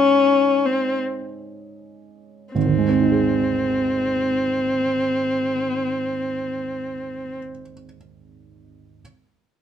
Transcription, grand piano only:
0.00 2.51 G#2 soft
0.00 2.51 G#3 soft
0.00 2.51 C#4 soft
2.55 7.39 G#1 soft
2.66 7.50 D#2 soft
2.78 7.62 G#3 soft
2.89 7.73 C4 soft
3.00 7.84 D#4 soft
3.12 7.96 G#4 soft

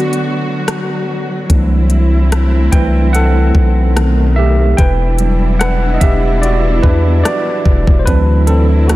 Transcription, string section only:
0.00 1.46 D3 medium
0.00 3.92 F#3 medium
0.00 1.46 B3 medium
0.00 1.46 F#4 medium
1.50 3.94 A3 medium
1.50 4.75 C4 medium
1.50 3.94 E4 medium
3.96 4.78 B2 medium
3.96 4.78 D#3 medium
3.96 4.78 A3 medium
4.78 8.04 E3 medium
4.78 8.04 B3 medium
4.78 8.04 D4 medium
4.78 8.04 E4 medium
8.07 8.96 D3 medium
8.07 8.96 F#3 medium
8.07 8.96 C4 medium
8.07 8.96 E4 medium

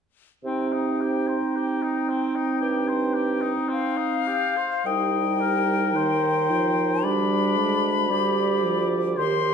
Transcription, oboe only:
0.45 0.74 C4 soft
0.73 1.02 D#4 soft
1.01 1.30 G4 soft
1.28 1.58 C5 soft
1.56 1.84 G4 soft
1.82 2.11 D#4 soft
2.10 2.38 C4 soft
2.36 2.60 D#4 soft
2.61 2.90 G4 soft
2.88 3.16 C5 soft
3.14 3.43 G4 soft
3.41 3.71 D#4 soft
3.69 3.99 C4 soft
3.97 4.29 D#4 soft
4.27 4.58 G4 soft
4.57 4.85 C5 soft
4.85 5.42 D#5 soft
5.41 5.97 A#4 soft
5.96 7.05 C5 soft
7.04 7.93 D5 soft
8.10 9.19 D5 soft
9.17 9.53 C5 soft

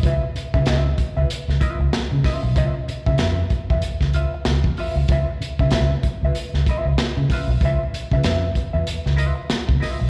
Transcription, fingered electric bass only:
0.03 0.18 C#2 loud
0.35 muted fingered electric bass stroke medium
0.54 0.64 C#3 loud
0.67 0.91 C#2 medium
1.17 1.27 C#2 loud
1.29 muted fingered electric bass stroke medium
1.48 1.58 C#2 loud
1.80 1.89 C#2 loud
2.12 2.21 C#3 loud
2.43 2.56 B1 loud
2.56 2.71 C#2 loud
2.89 muted fingered electric bass stroke medium
3.07 3.16 C#3 loud
3.20 3.44 F2 medium
3.70 3.80 E2 loud
3.82 muted fingered electric bass stroke medium
4.00 4.25 C#2 medium
4.46 4.60 C#2 medium
4.64 4.74 E2 loud
4.96 5.05 C#2 medium
5.09 5.23 C#2 loud
5.41 muted fingered electric bass stroke medium
5.59 5.73 C#3 loud
5.71 5.96 C#2 loud
6.23 6.32 C#2 medium
6.35 muted fingered electric bass stroke soft
6.54 6.63 C#2 loud
6.85 6.95 C#2 medium
7.17 7.27 C#3 loud
7.47 7.57 B1 medium
7.61 7.76 C#2 loud
7.93 muted fingered electric bass stroke soft
8.12 8.21 C#3 loud
8.24 8.49 F2 medium
8.74 8.84 E2 loud
8.87 muted fingered electric bass stroke medium
9.06 9.30 C#2 loud
9.51 muted fingered electric bass stroke soft
9.69 9.79 C#2 medium
10.01 10.09 B1 loud

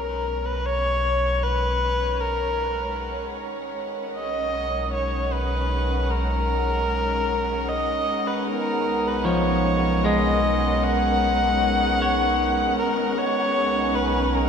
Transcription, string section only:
0.00 14.48 D#3 medium
0.00 14.48 G#3 medium
0.00 0.33 B3 medium
0.00 14.48 C#4 medium
0.00 8.46 C#5 medium
0.45 14.48 F#5 medium
9.68 13.18 A#4 medium
13.64 14.48 G#4 medium

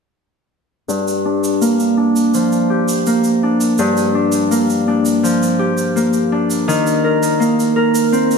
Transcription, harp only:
0.88 3.78 G2 medium
1.25 1.97 D4 medium
1.61 3.06 A#3 medium
1.97 3.43 D4 medium
2.34 5.22 F3 medium
2.70 5.59 G4 medium
3.07 4.50 A#3 medium
3.43 4.14 D4 medium
3.79 6.73 G2 medium
4.15 4.87 D4 medium
4.51 5.95 A#3 medium
4.88 6.32 D4 medium
5.23 6.73 F3 medium
5.59 8.37 G4 medium
5.96 7.39 A#3 medium
6.32 8.37 D4 medium
6.68 8.37 D#3 medium
7.04 7.76 A#4 medium
7.40 8.37 A#3 medium
7.76 8.37 A#4 medium
8.12 8.37 C4 medium

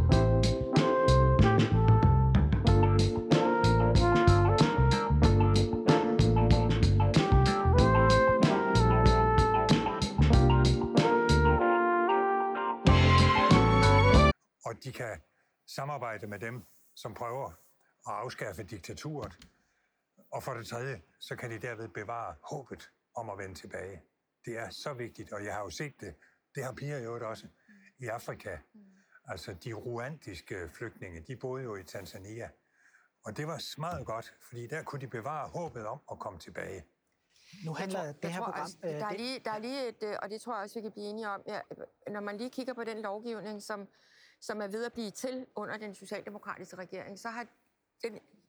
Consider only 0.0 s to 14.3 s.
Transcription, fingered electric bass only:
0.12 0.50 A1 medium
0.61 muted fingered electric bass stroke soft
1.08 1.32 C2 medium
1.39 1.64 A2 medium
1.72 1.96 A1 medium
2.03 2.36 C2 medium
2.36 2.49 D2 medium
2.68 3.05 G1 medium
3.17 muted fingered electric bass stroke soft
3.64 4.12 A1 medium
4.27 4.52 G1 medium
4.61 muted fingered electric bass stroke soft
4.78 4.89 C2 medium
5.10 5.21 D2 medium
5.24 5.61 G1 medium
5.73 muted fingered electric bass stroke soft
6.20 6.85 A1 medium
6.83 7.07 G1 medium
7.16 muted fingered electric bass stroke soft
7.32 7.43 C2 medium
7.65 7.76 E1 medium
7.79 8.16 A1 medium
8.29 muted fingered electric bass stroke soft
8.75 9.39 A#1 medium
9.39 9.87 A1 medium
10.02 muted fingered electric bass stroke soft
10.19 10.30 D2 medium
10.33 10.71 C2 loud
10.83 muted fingered electric bass stroke soft
11.30 11.54 D2 medium
12.88 13.25 F1 loud
13.37 muted fingered electric bass stroke soft
13.52 13.86 A1 medium
13.84 14.08 G1 medium
14.14 14.32 D2 medium

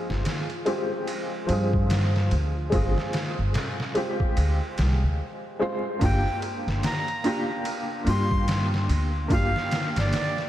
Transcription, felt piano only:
0.00 0.62 G#3 medium
0.00 0.63 C4 medium
0.00 0.64 F4 medium
0.00 0.65 G#4 medium
0.66 1.45 G#3 medium
0.66 1.45 C4 medium
0.66 1.45 F4 medium
0.66 1.46 G4 medium
1.47 2.67 F3 medium
1.47 2.68 C4 medium
1.47 2.69 F4 medium
1.52 2.70 G#4 medium
2.70 3.91 G#3 medium
2.70 3.92 C4 medium
2.70 3.92 F4 medium
2.75 3.93 G#4 medium
3.95 4.74 G#3 medium
3.95 4.74 C4 medium
3.95 4.74 F4 medium
3.95 4.75 G4 medium
5.59 5.97 G#3 medium
5.59 5.97 C4 medium
5.59 5.98 F4 medium
5.59 5.98 C5 loud
5.99 7.20 A#3 medium
5.99 7.21 D4 medium
5.99 7.22 F4 medium
6.05 7.22 G4 medium
7.24 8.03 A#3 medium
7.24 8.03 D4 medium
7.24 8.03 F4 medium
7.24 8.04 G4 medium
8.04 9.25 A#3 medium
8.04 9.26 D4 medium
8.04 9.27 F4 medium
8.09 9.27 G4 medium
9.28 10.48 A#3 medium
9.28 10.48 D4 medium
9.28 10.48 F4 medium
9.33 10.48 G4 medium

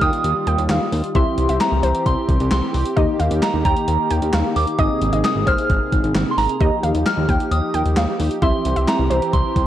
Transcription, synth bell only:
0.02 0.88 D#6 loud
1.16 1.58 C6 loud
1.61 2.07 A#5 loud
2.06 2.50 C6 loud
2.51 2.83 C6 medium
3.42 3.64 A#5 medium
3.65 4.59 A#5 medium
4.56 4.80 D6 medium
4.79 5.23 D#6 loud
5.25 5.48 D#6 loud
5.47 5.89 F6 loud
6.31 6.38 C6 medium
6.38 6.80 A#5 loud
7.06 7.53 F6 loud
7.51 8.16 D#6 loud
8.42 8.89 C6 loud
8.88 9.35 A#5 loud
9.33 9.66 C6 loud

